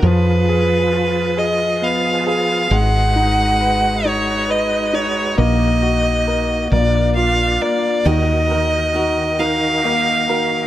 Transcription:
<<
  \new Staff \with { instrumentName = "Violin" } { \time 6/8 \key ees \minor \tempo 4. = 45 ces''4. ees''8 f''8 f''8 | ges''4. des''8 ees''8 des''8 | ees''4. d''8 f''8 d''8 | ees''4. f''4. | }
  \new Staff \with { instrumentName = "Steel-string acoustic guitar" } { \time 6/8 \key ees \minor r2. | r2. | r2. | <ees ees' ges' bes'>8 <ees' ges' bes'>8 <ees ees' ges' bes'>8 <ees ees' ges' bes'>8 <ees ees' ges' bes'>8 <ees' ges' bes'>8 | }
  \new Staff \with { instrumentName = "Grand piano" } { \time 6/8 \key ees \minor f8 aes'8 f'8 aes'8 ces'8 aes'8 | aes8 ees'8 ces''8 ees'8 ces''8 ees'8 | bes8 ges'8 bes'8 bes8 f'8 bes8 | ees8 bes'8 ges'8 bes'8 bes8 bes'8 | }
  \new Staff \with { instrumentName = "Tonewheel organ" } { \time 6/8 \key ees \minor << { ces''2.~ | ces''2. | r4. f'4. | bes'2. | } \\ { aes'2. | ges'2.~ | ges'4. d'4. | ges'2. | } >> }
  \new Staff \with { instrumentName = "Tonewheel organ" } { \time 6/8 \key ees \minor <f f'>2. | <aes ees'>2. | bes2. | <ees ees'>2. | }
  \new Staff \with { instrumentName = "Fretless electric bass" } { \clef bass \time 6/8 \key ees \minor f,2. | aes,,2. | bes,,4. bes,,4 r8 | ees,2. | }
>>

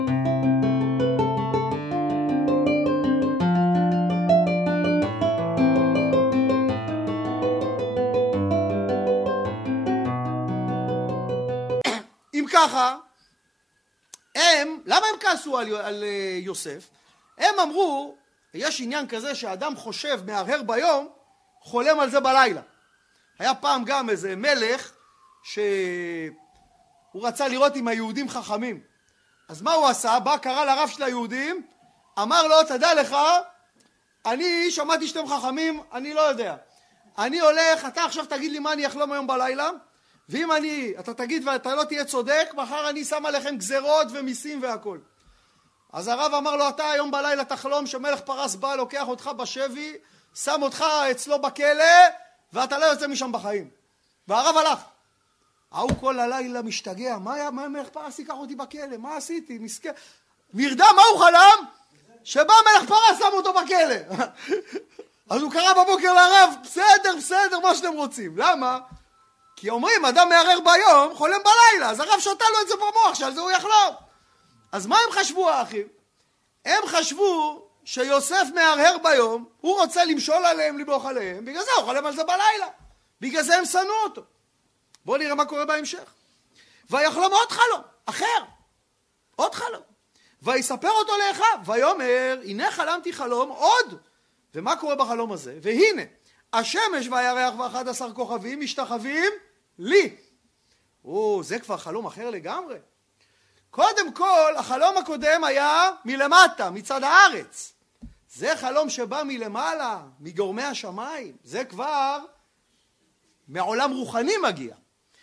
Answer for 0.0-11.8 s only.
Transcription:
\new Staff \with { instrumentName = "Nylon-string guitar" } { \time 3/4 \key d \dorian \tempo 4 = 108 << { r4 \tuplet 3/2 { r4 b'8 } r4 | r4 \tuplet 3/2 { r4 d''8 } r4 | r4 \tuplet 3/2 { r4 e''8 } r4 | \key b \phrygian r4 \tuplet 3/2 { r4 d''8 } r4 |
r4 \tuplet 3/2 { r4 c''8 } r4 | r4 \tuplet 3/2 { r4 c''8 r4 fis'8 } | r4 \tuplet 3/2 { r4 c''8 } r4 | } \\ { \tuplet 3/2 { c8 e'8 c'8 a8 a'4 a'8 a8 a'8 } | \tuplet 3/2 { d8 f'8 a8 c'8 c''4 c''8 c'8 c''8 } | \tuplet 3/2 { f8 f'8 d'8 f'8 d''4 d''8 d'8 d''8 } | \tuplet 3/2 { a,8 e'8 e8 c'8 c''4 c''8 c'8 c''8 } |
\tuplet 3/2 { a,8 dis'8 a8 b8 b'4 b'8 b8 b'8 } | \tuplet 3/2 { g,8 e'8 g8 b8 b'4 a,8 c'8 c'8 } | \tuplet 3/2 { b,8 dis'8 fis8 b8 b'4 b'8 b8 b'8 } | } >> }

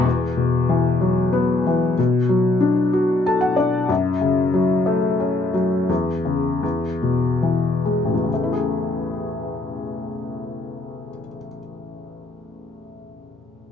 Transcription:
<<
  \new Staff \with { instrumentName = "Felt piano" } { \time 3/4 \key a \major \tempo 4 = 85 r2. | r2 a''16 fis''16 d''8 | r2. | r2. |
r2. | r2. | }
  \new Staff \with { instrumentName = "Felt piano" } { \clef bass \time 3/4 \key a \major e,8 b,8 e8 fis8 b8 e8 | b,8 fis8 d'8 fis'8 a'8 d'8 | fis,8 cis8 fis8 a8 cis'8 fis8 | e,8 cis8 e,8 b,8 e8 gis8 |
<a,, e, cis a e' gis'>2.~ | <a,, e, cis a e' gis'>2. | }
>>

